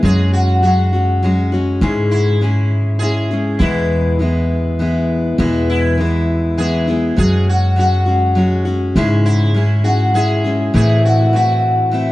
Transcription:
0.03 F#2 F#3 G#3 C#4 F#4 G#4
0.33 F#4
0.63 F#3 G#3 C#4 F#4
0.93 G#3 C#4 F#4
1.23 F#3 G#3 C#4 F#4
1.52 G#3 C#4 F#4
1.81 G#2 C#3 G#3 C#4 E4 G#4
2.11 E4
2.41 G#3 C#4 E4 G#4
2.99 G#3 C#4 E4 G#4
3.03 G#4
3.31 G#3 C#4 E4 G#4
3.59 E2 B2 E3 G#3 B3 E4
4.19 E3 G#3 B3 E4
4.79 E3 G#3 B3 E4
5.38 E2 B2 E3 G#3 B3 E4
5.70 E4
5.98 E3 G#3 B3 E4
6.58 E3 G#3 B3 E4 G#4
6.87 E3 G#3 B3 E4
7.16 F#2 F#3 G#3 C#4 F#4 G#4
7.49 F#4
7.76 F#3 G#3 C#4 F#4
8.06 G#3 C#4 F#4
8.35 F#3 G#3 C#4 F#4
8.65 G#3 C#4 F#4
8.96 G#2 C#3 G#3 C#4 E4 G#4
9.26 E4
9.54 G#3 C#4 E4 G#4
9.84 G#3 C#4 E4 F#4 G#4
10.14 G#3 C#4 E4 G#4
10.44 G#3 C#4 E4 G#4
10.74 A2 E3 A3 C4 E4 G#4
11.05 F#4
11.33 E3 A3 C4 E4 F#4
11.91 E3 A3 C4 E4

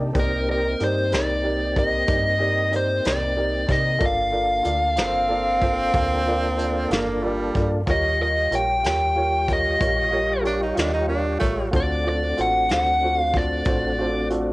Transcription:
Already playing: C3 A#3 D4 D#4 G4 A5
0.12 C2 A#3 C4 D#4 G4 A#4 D5, kick, closed hi-hat
0.20 A#4
0.47 D#4 G4 A#4 D5
0.51 A#4
0.80 G2 D#4 G4 A#4 C5 D5, closed hi-hat
1.11 C2 D#4 G4 A#4 D5, snare, closed hi-hat
1.44 D#4 G4 A#4 D5
1.76 D#4 G4 A#4 D5 D#5, kick, closed hi-hat
2.07 G2 D#4 G4 A#4 D5, kick, closed hi-hat
2.39 D#4 G4 A#4 D5
2.71 D#4 G4 A#4 D5, closed hi-hat
2.76 C5
3.04 C2 D#4 G4 A#4 D5, snare, closed hi-hat
3.35 D#4 G4 A#4 D5
3.66 C3 D#4 G4 A#4 D5, kick, closed hi-hat
3.71 D#5, snare
3.98 G1 A#3 D4 F4 A4 A#4 D5, kick, closed hi-hat
4.06 F5
4.31 F4 A4 A#4 D5
4.63 D2 F4 A4 A#4 D5, closed hi-hat
4.96 G1 C4 F4 A4 A#4 C5, snare, closed hi-hat
5.28 F4 A4 A#4 D5
5.61 F4 A4 A#4 C5, kick, closed hi-hat
5.93 D2 F4 A4 A#4 F5, kick, closed hi-hat
6.26 F4 A4 A#4 D5
6.58 F4 A4 A#4 D5, closed hi-hat
6.90 G1 A#3 F4 A4 A#4 F5, snare, closed hi-hat
7.22 G3 F4 A4 A#4 D5
7.55 G2 F4 A4 A#4 D5, kick, closed hi-hat
7.86 D#2 G3 F4 G4 A#4 C#5, kick, closed hi-hat
7.91 D#5
8.19 F4 G4 A#4 D#5
8.51 A#1 F4 G4 A#4 C#5 G5, closed hi-hat
8.83 D#2 F4 G4 A#4 C#5 G5, snare, closed hi-hat
9.15 F4 G4 A#4 C#5
9.48 F4 G4 A#4 C#5, kick, closed hi-hat
9.53 D#5
9.79 A#1 F4 G4 A#4 C#5, kick, closed hi-hat
10.11 F4 G4 A#4 C#5
10.42 F4 G4 A#4 C#5, closed hi-hat
10.46 D4
10.63 D#4
10.75 D#2 D4 F4 G4 A#4 D#5, snare, closed hi-hat
10.94 D#4
11.07 D4 F4 G4 A#4 C#5
11.39 A1 A3 F4 G4 A#4 C#5, kick, closed hi-hat
11.71 D2 A3 C4 D4 F4 F#4 A4 C5, kick, closed hi-hat
11.76 D5
12.04 F4 F#4 A4 C5
12.09 D5
12.37 A1 F4 F#4 A4 C5 F#5, closed hi-hat
12.69 D2 F4 F#4 A4 C5 F#5, snare, closed hi-hat
13.03 F4 F#4 A4 C5
13.18 F5
13.34 F4 F#4 A4 C5 D5, kick, closed hi-hat
13.65 A1 F4 F#4 A4 C5, kick, closed hi-hat
13.98 F4 F#4 A4 C5
14.30 F4 F#4 A4 D5, closed hi-hat

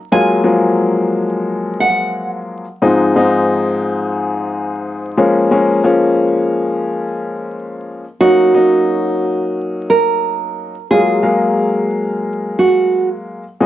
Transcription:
0.12 F#3 G#3 A#3 F4 G#5
0.44 F3 F#3 G#3 A#3
1.80 F#5
2.82 G#2 F3 G#3 C4 D#4
3.16 G#2 F3 G#3 C4 D#4
5.17 F3 G#3 A#3 C#4
5.51 F3 G#3 A#3 C#4
5.84 F3 G#3 A#3 C#4
8.21 F#3 A#3 C#4 D#4 F#4
8.54 F#3 A#3 C#4 D#4
9.90 A#4
10.91 F#3 G#3 A#3 F4 G#4
11.22 F#3 G#3 A#3 F5
12.59 F#4
13.60 G#2 F3 G#3 C4 D#4

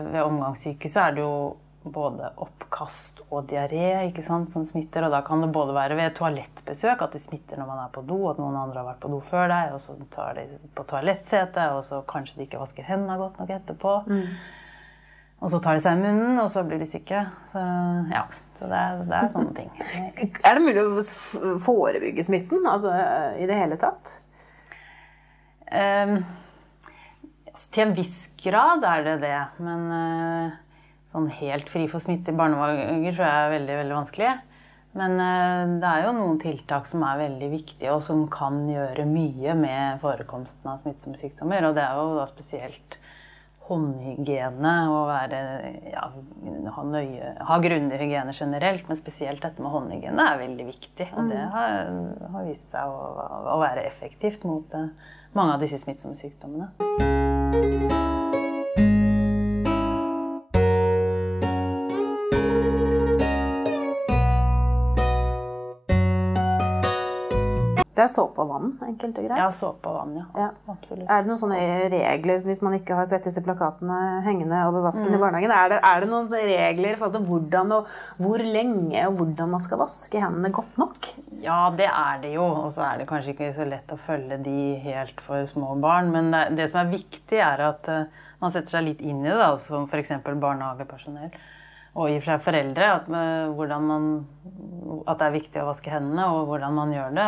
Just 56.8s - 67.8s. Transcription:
Already playing: G#4
56.98 C#2 C#3
57.53 A#4
57.62 G#4
57.71 F#4
57.80 G#4
57.89 C#4 D#4 E4
58.33 C#5
58.76 G#1 G#3
59.65 C#4 D#4 E4
60.54 F#2 F#3 A#4
61.42 C#4 F#4 A#4
61.89 G#4
62.32 C#2 C#3 A#4
62.42 A#4
62.48 A#4
62.54 A#4
62.62 A#4
62.69 A#4
62.77 A#4
62.85 A#4
62.91 A#4
62.99 A#4
63.06 A#4
63.19 C#4 F#4 A#4 D#5
63.65 C#5
64.08 B1 B3 B4
64.97 F#4 B4 D#5
65.89 F#2 F#3
66.36 F#5
66.60 D#5
66.83 F#4 B4 C#5 D#5
67.31 G#1 B4
67.57 A#1
67.78 B1 B3 F#4

